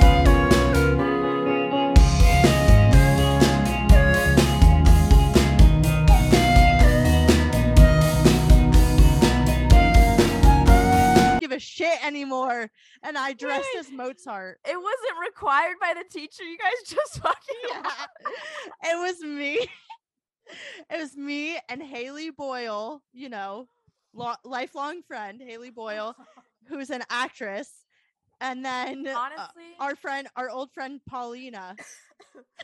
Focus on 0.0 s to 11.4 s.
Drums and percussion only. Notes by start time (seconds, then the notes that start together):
0.01 kick, closed hi-hat
0.26 kick, closed hi-hat
0.51 snare, closed hi-hat
0.75 closed hi-hat
1.96 kick, crash
2.20 kick, hi-hat pedal, open hi-hat
2.44 snare, clap, hi-hat pedal, open hi-hat
2.68 kick, hi-hat pedal, open hi-hat
2.92 kick, clap, hi-hat pedal, open hi-hat
3.17 hi-hat pedal, open hi-hat
3.41 snare, clap, hi-hat pedal, open hi-hat
3.65 hi-hat pedal, open hi-hat
3.89 kick, hi-hat pedal, open hi-hat
4.14 hi-hat pedal, open hi-hat
4.37 snare, clap, hi-hat pedal, open hi-hat
4.62 kick, hi-hat pedal, open hi-hat
4.86 kick, clap, hi-hat pedal, open hi-hat
5.11 kick, hi-hat pedal, open hi-hat
5.35 snare, clap, hi-hat pedal, open hi-hat
5.59 kick, hi-hat pedal, open hi-hat
5.84 hi-hat pedal, open hi-hat
6.08 kick, hi-hat pedal, open hi-hat
6.32 snare, clap, hi-hat pedal, open hi-hat
6.56 kick, hi-hat pedal, open hi-hat
6.80 kick, clap, hi-hat pedal, open hi-hat
7.05 hi-hat pedal, open hi-hat
7.29 snare, clap, hi-hat pedal, open hi-hat
7.53 hi-hat pedal, open hi-hat
7.77 kick, hi-hat pedal, open hi-hat
8.01 hi-hat pedal, open hi-hat
8.25 snare, clap, hi-hat pedal, open hi-hat
8.50 kick, hi-hat pedal, open hi-hat
8.73 kick, clap, hi-hat pedal, open hi-hat
8.98 kick, hi-hat pedal, open hi-hat
9.22 snare, clap, hi-hat pedal, open hi-hat
9.47 hi-hat pedal, open hi-hat
9.70 kick, hi-hat pedal, open hi-hat
9.94 kick, hi-hat pedal, open hi-hat
10.19 snare, clap, hi-hat pedal, open hi-hat
10.43 kick, hi-hat pedal, open hi-hat
10.67 kick, clap, hi-hat pedal, open hi-hat
10.92 hi-hat pedal, open hi-hat
11.16 snare, clap, hi-hat pedal, open hi-hat